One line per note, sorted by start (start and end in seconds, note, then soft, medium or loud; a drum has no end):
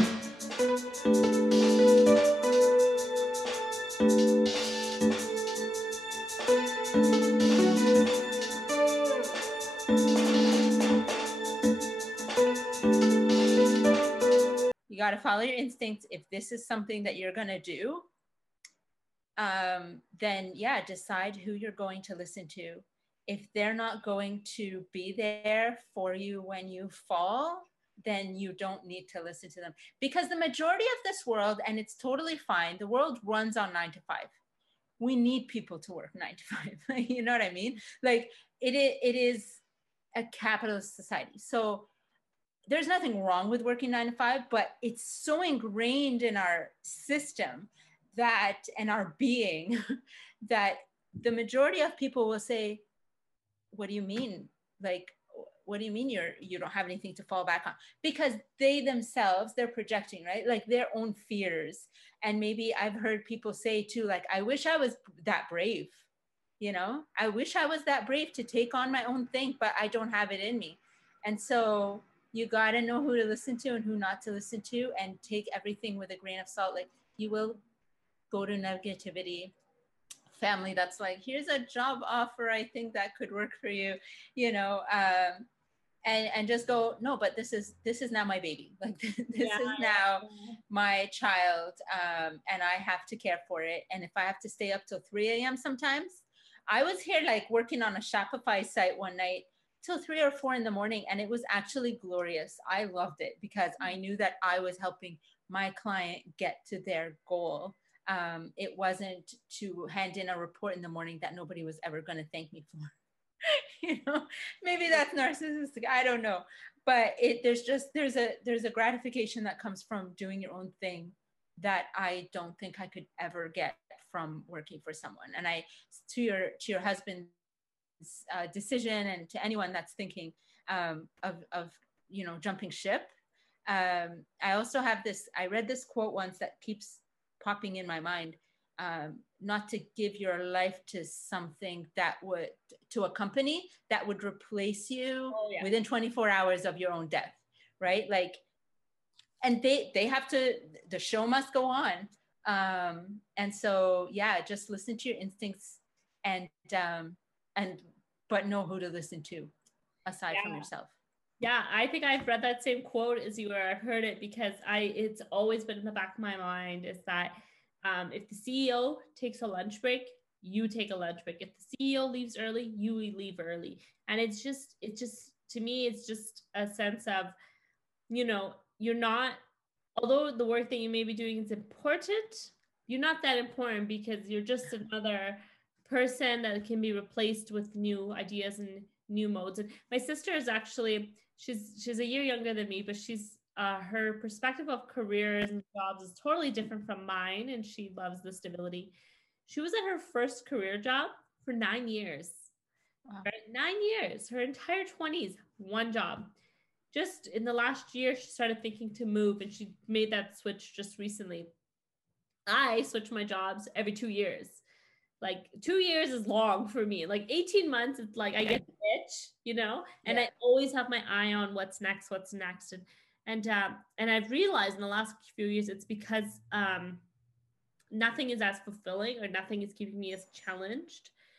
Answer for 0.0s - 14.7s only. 0.04 11.81 A4 medium
0.04 11.81 A5 medium
0.04 shaker medium
0.22 shaker medium
0.40 shaker medium
0.50 snare soft
0.59 0.65 B4 medium
0.59 shaker medium
0.68 0.74 B4 medium
0.77 shaker medium
0.94 shaker medium
1.05 1.49 A3 medium
1.05 1.49 D4 medium
1.05 1.49 G4 medium
1.05 1.49 B4 loud
1.14 shaker medium
1.23 1.29 A4 medium
1.23 closed hi-hat soft
1.32 1.39 A4 medium
1.32 shaker medium
1.51 2.04 A3 medium
1.51 2.04 D4 medium
1.51 2.04 G4 medium
1.51 2.04 B4 medium
1.51 open hi-hat medium
1.60 snare soft
1.69 shaker medium
1.79 2.01 B4 medium
1.88 shaker medium
1.97 closed hi-hat soft
2.06 2.12 A3 medium
2.06 2.12 D4 medium
2.06 2.12 G4 medium
2.06 2.12 B4 medium
2.06 2.29 D5 medium
2.06 shaker medium
2.15 snare medium
2.25 shaker medium
2.43 2.95 B4 medium
2.43 shaker medium
2.52 closed hi-hat soft
2.61 shaker medium
2.79 shaker medium
2.98 shaker medium
3.16 shaker medium
3.35 shaker medium
3.45 snare soft
3.53 shaker medium
3.72 shaker medium
3.90 shaker medium
4.00 4.44 A3 medium
4.00 4.44 D4 medium
4.00 4.44 G4 medium
4.00 4.44 B4 loud
4.10 shaker medium
4.18 closed hi-hat soft
4.27 shaker medium
4.46 open hi-hat medium
4.54 snare medium
4.64 shaker medium
4.83 shaker medium
4.92 closed hi-hat soft
5.01 5.07 A3 medium
5.01 5.07 D4 medium
5.01 5.07 G4 medium
5.01 5.07 B4 medium
5.01 shaker medium
5.10 snare soft
5.19 shaker medium
5.37 shaker medium
5.47 closed hi-hat soft
5.56 shaker medium
5.74 shaker medium
5.92 shaker medium
6.11 shaker medium
6.29 shaker medium
6.39 snare soft
6.48 6.54 B4 medium
6.48 shaker medium
6.57 6.63 B4 medium
6.67 shaker medium
6.85 shaker medium
6.94 7.38 A3 medium
6.94 7.38 C#4 medium
6.94 7.38 D4 medium
6.94 7.38 B4 loud
7.04 shaker medium
7.13 7.18 A4 medium
7.13 closed hi-hat soft
7.22 7.28 A4 medium
7.22 shaker medium
7.40 7.93 A3 medium
7.40 7.93 C#4 medium
7.40 7.93 D4 medium
7.40 7.93 B4 medium
7.40 open hi-hat medium
7.49 snare soft
7.59 7.75 F#4 medium
7.59 shaker medium
7.77 7.99 B4 medium
7.77 shaker medium
7.86 closed hi-hat soft
7.95 8.01 A3 medium
7.95 8.01 C#4 medium
7.95 8.01 D4 medium
7.95 8.01 B4 medium
7.95 shaker medium
8.05 snare soft
8.14 shaker medium
8.32 shaker medium
8.41 closed hi-hat soft
8.51 shaker medium
8.69 9.21 D5 medium
8.69 shaker medium
8.88 shaker medium
9.05 shaker medium
9.24 shaker medium
9.34 snare soft
9.42 shaker medium
9.61 shaker medium
9.79 shaker medium
9.89 10.32 A3 medium
9.89 10.32 C#4 medium
9.89 10.32 D4 medium
9.89 10.32 B4 loud
9.98 shaker medium
10.07 closed hi-hat soft
10.16 snare medium
10.16 shaker medium
10.25 snare loud
10.25 shaker medium
10.34 10.88 A3 medium
10.34 10.88 C#4 medium
10.34 10.88 D4 medium
10.34 10.88 B4 medium
10.34 open hi-hat medium
10.45 snare soft
10.52 snare loud
10.52 shaker medium
10.63 closed hi-hat soft
10.71 shaker medium
10.80 snare loud
10.80 shaker medium
10.90 10.96 A3 medium
10.90 10.96 C#4 medium
10.90 10.96 D4 medium
10.90 10.96 B4 medium
11.08 snare medium
11.08 shaker medium
11.18 snare soft
11.26 shaker medium
11.45 shaker medium
11.63 11.69 A3 medium
11.63 11.69 C#4 medium
11.63 11.69 D4 medium
11.63 11.69 B4 medium
11.63 shaker medium
11.81 14.72 A4 medium
11.81 14.72 A5 medium
11.81 shaker medium
12.00 shaker medium
12.18 shaker medium
12.28 snare soft
12.37 12.43 B4 medium
12.37 shaker medium
12.47 12.52 B4 medium
12.55 shaker medium
12.73 shaker medium
12.83 13.27 A3 medium
12.83 13.27 D4 medium
12.83 13.27 G4 medium
12.83 13.27 B4 loud
12.93 shaker medium
13.01 13.08 A4 medium
13.01 closed hi-hat soft
13.10 13.17 A4 medium
13.10 shaker medium
13.29 13.82 A3 medium
13.29 13.82 D4 medium
13.29 13.82 G4 medium
13.29 13.82 B4 medium
13.29 open hi-hat medium
13.38 snare soft
13.47 shaker medium
13.57 13.79 B4 medium
13.66 shaker medium
13.75 closed hi-hat soft
13.84 13.90 A3 medium
13.84 13.90 D4 medium
13.84 13.90 G4 medium
13.84 13.90 B4 medium
13.84 14.07 D5 medium
13.84 shaker medium
13.93 snare medium
14.03 shaker medium
14.21 14.72 B4 medium
14.21 shaker medium
14.31 closed hi-hat soft
14.39 shaker medium
14.58 shaker medium